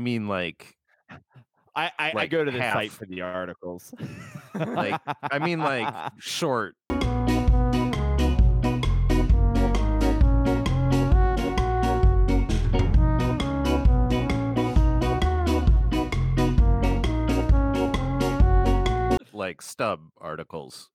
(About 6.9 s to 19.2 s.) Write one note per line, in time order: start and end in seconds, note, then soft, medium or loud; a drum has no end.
6.90 7.05 C#4 medium
7.01 7.41 A#1 medium
7.01 7.48 B3 medium
7.01 cross-stick loud
7.27 7.39 B3 medium
7.27 7.38 D#4 medium
7.27 7.40 D#4 medium
7.27 7.39 F#4 medium
7.27 7.40 F#4 medium
7.27 7.39 B4 medium
7.27 7.40 B4 medium
7.27 closed hi-hat loud
7.47 7.86 B1 medium
7.47 7.96 B3 loud
7.47 kick loud
7.73 7.85 B3 medium
7.73 7.84 D#4 medium
7.73 7.85 D#4 medium
7.73 7.84 F#4 medium
7.73 7.86 F#4 medium
7.73 7.85 B4 medium
7.73 7.86 B4 medium
7.73 closed hi-hat medium
7.93 8.32 C#2 medium
7.93 8.20 G#3 medium
7.93 cross-stick loud
8.18 8.63 F#3 medium
8.18 8.31 B3 medium
8.18 8.30 D#4 medium
8.18 8.31 D#4 medium
8.18 8.30 F#4 medium
8.18 8.31 F#4 medium
8.18 8.30 B4 medium
8.18 8.31 B4 medium
8.18 closed hi-hat medium
8.39 8.77 B1 medium
8.39 kick loud
8.63 8.76 B3 medium
8.63 8.75 D#4 medium
8.63 8.76 D#4 medium
8.63 8.75 F#4 medium
8.63 8.76 F#4 medium
8.63 8.76 B4 medium
8.63 closed hi-hat medium
8.83 9.23 F1 medium
8.83 cross-stick loud
9.10 9.22 B3 medium
9.10 9.21 D#4 medium
9.10 9.22 D#4 medium
9.10 9.21 F#4 medium
9.10 9.22 F#4 medium
9.10 9.21 B4 medium
9.10 9.23 B4 medium
9.10 closed hi-hat medium
9.29 9.75 F#1 loud
9.29 9.79 A#3 medium
9.29 kick loud
9.55 9.67 A#3 medium
9.55 9.66 C#4 medium
9.55 9.68 C#4 medium
9.55 9.67 F#4 medium
9.55 9.68 F#4 medium
9.55 9.67 A#4 medium
9.55 9.68 A#4 medium
9.55 closed hi-hat medium
9.75 10.14 G#1 medium
9.75 10.22 D#4 loud
9.75 cross-stick loud
10.00 10.13 A#3 medium
10.00 10.12 C#4 medium
10.00 10.13 C#4 medium
10.00 10.12 F#4 medium
10.00 10.14 F#4 medium
10.00 10.12 A#4 medium
10.00 10.14 A#4 loud
10.00 closed hi-hat medium
10.20 10.60 A#1 medium
10.20 10.66 C#4 medium
10.20 muted clean electric guitar stroke soft
10.20 kick loud
10.45 10.58 A#3 medium
10.45 10.57 C#4 medium
10.45 10.58 C#4 medium
10.45 10.58 F#4 medium
10.45 10.59 F#4 medium
10.45 10.58 A#4 medium
10.45 10.59 A#4 medium
10.45 closed hi-hat medium
10.66 11.05 F1 medium
10.66 11.14 C#4 medium
10.66 cross-stick loud
10.91 11.03 A#3 medium
10.91 11.03 C#4 medium
10.91 11.04 C#4 medium
10.91 11.03 F#4 medium
10.91 11.04 F#4 medium
10.91 11.03 A#4 loud
10.91 11.04 A#4 medium
10.91 closed hi-hat medium
11.12 11.51 F#1 medium
11.12 11.38 F#4 loud
11.12 kick loud
11.36 11.49 A#3 medium
11.36 11.48 C#4 medium
11.36 11.50 C#4 medium
11.36 11.49 F#4 medium
11.36 11.50 F#4 medium
11.36 12.71 F#4 loud
11.36 11.49 A#4 medium
11.36 11.50 A#4 medium
11.36 closed hi-hat medium
11.57 11.96 A#1 medium
11.57 cross-stick loud
11.82 11.95 A#3 medium
11.82 11.94 C#4 medium
11.82 11.95 C#4 medium
11.82 11.94 F#4 medium
11.82 11.95 F#4 medium
11.82 11.95 A#4 medium
11.82 11.96 A#4 medium
11.82 closed hi-hat medium
12.03 12.42 F#1 medium
12.03 kick loud
12.28 12.40 A#3 medium
12.28 12.39 C#4 medium
12.28 12.41 C#4 medium
12.28 12.40 F#4 medium
12.28 12.41 F#4 medium
12.28 12.40 A#4 medium
12.28 12.41 A#4 medium
12.28 closed hi-hat medium
12.49 12.87 E1 medium
12.49 snare soft
12.64 mid tom medium
12.73 12.86 A#3 medium
12.73 12.85 C#4 medium
12.73 12.86 C#4 medium
12.73 12.85 F#4 medium
12.73 12.86 F#4 medium
12.73 12.85 A#4 medium
12.73 12.86 A#4 medium
12.79 floor tom loud
12.94 13.33 B1 loud
12.94 13.41 D#4 loud
12.94 kick loud
13.19 13.31 B3 medium
13.19 13.30 D#4 medium
13.19 13.32 D#4 medium
13.19 13.31 F#4 medium
13.19 13.32 F#4 medium
13.19 13.31 B4 medium
13.19 13.32 B4 medium
13.19 closed hi-hat medium
13.40 13.78 C#2 medium
13.40 13.85 C#4 medium
13.40 cross-stick loud
13.65 13.77 B3 medium
13.65 13.76 D#4 medium
13.65 13.77 D#4 medium
13.65 13.76 F#4 medium
13.65 13.78 F#4 medium
13.65 13.77 B4 loud
13.65 13.78 B4 medium
13.65 closed hi-hat medium
13.85 14.24 B1 medium
13.85 14.23 B3 medium
13.85 kick loud
14.10 14.23 B3 medium
14.10 14.21 D#4 medium
14.10 14.23 D#4 medium
14.10 14.22 F#4 medium
14.10 14.23 F#4 medium
14.10 14.22 B4 medium
14.10 14.23 B4 medium
14.10 closed hi-hat medium
14.21 14.57 C#4 medium
14.30 14.69 A#1 medium
14.30 cross-stick loud
14.56 14.75 B3 medium
14.56 14.68 B3 medium
14.56 14.67 D#4 medium
14.56 14.68 D#4 medium
14.56 14.67 F#4 medium
14.56 14.69 F#4 medium
14.56 14.68 B4 medium
14.56 14.69 B4 medium
14.56 open hi-hat medium
14.76 15.15 B1 loud
14.76 15.04 D#4 loud
14.76 kick loud
14.76 hi-hat pedal medium
15.01 15.13 B3 medium
15.01 15.12 D#4 medium
15.01 15.14 D#4 medium
15.01 15.13 F#4 medium
15.01 15.21 F#4 loud
15.01 15.14 F#4 medium
15.01 15.13 B4 loud
15.01 15.14 B4 medium
15.01 closed hi-hat medium
15.22 15.67 D#2 medium
15.22 15.64 F#4 loud
15.22 cross-stick loud
15.46 15.59 B3 medium
15.46 15.58 D#4 medium
15.46 15.59 D#4 medium
15.46 15.58 F#4 medium
15.46 15.59 F#4 medium
15.46 15.58 B4 medium
15.46 15.60 B4 medium
15.46 closed hi-hat medium
15.67 16.06 B1 medium
15.67 kick loud
15.92 16.04 B3 medium
15.92 16.03 D#4 medium
15.92 16.04 D#4 medium
15.92 16.04 F#4 medium
15.92 16.05 F#4 medium
15.92 16.04 B4 medium
15.92 16.05 B4 medium
15.92 closed hi-hat medium
16.12 16.51 F1 medium
16.12 cross-stick loud
16.37 16.49 B3 medium
16.37 16.49 D#4 medium
16.37 16.50 D#4 medium
16.37 16.49 F#4 medium
16.37 16.50 F#4 medium
16.37 16.49 B4 loud
16.37 16.50 B4 medium
16.37 closed hi-hat loud
16.58 16.97 F#1 loud
16.58 17.01 A#3 medium
16.58 kick loud
16.82 16.95 A#3 medium
16.82 16.94 C#4 medium
16.82 16.95 C#4 medium
16.82 16.94 F#4 medium
16.82 16.95 F#4 medium
16.82 16.95 A#4 medium
16.82 16.96 A#4 medium
16.82 closed hi-hat medium
17.03 17.42 A#1 medium
17.03 17.47 D#4 medium
17.03 cross-stick loud
17.28 17.40 A#3 medium
17.28 17.40 C#4 medium
17.28 17.41 C#4 medium
17.28 17.40 F#4 medium
17.28 17.41 F#4 loud
17.28 17.40 A#4 medium
17.28 17.41 A#4 loud
17.28 closed hi-hat medium
17.49 17.88 G#1 medium
17.49 17.93 C#4 loud
17.49 kick loud
17.74 17.86 A#3 medium
17.74 17.85 C#4 medium
17.74 17.86 C#4 medium
17.74 17.85 F#4 medium
17.74 17.87 F#4 medium
17.74 17.86 A#4 medium
17.74 17.87 A#4 medium
17.74 closed hi-hat medium
17.94 18.32 F1 medium
17.94 18.43 C#4 loud
17.94 cross-stick loud
18.19 18.32 A#3 medium
18.19 18.31 C#4 medium
18.19 18.32 C#4 medium
18.19 18.31 F#4 medium
18.19 18.32 F#4 medium
18.19 18.31 A#4 medium
18.19 18.33 A#4 loud
18.19 closed hi-hat loud
18.40 18.78 F#1 loud
18.40 18.66 F#4 loud
18.40 kick loud
18.64 18.77 A#3 medium
18.64 18.76 C#4 medium
18.64 18.77 C#4 medium
18.64 18.76 F#4 medium
18.64 18.78 F#4 medium
18.64 19.17 F#4 loud
18.64 18.76 A#4 loud
18.64 18.78 A#4 medium
18.64 closed hi-hat medium
18.85 19.17 A#1 medium
18.85 cross-stick loud
19.10 19.17 A#3 medium
19.10 19.17 C#4 medium
19.10 19.17 F#4 medium
19.10 19.17 A#4 loud
19.10 19.17 A#4 medium
19.10 closed hi-hat medium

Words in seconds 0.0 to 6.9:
mean like I, I, I go to the half. site for the articles. Like, I mean like short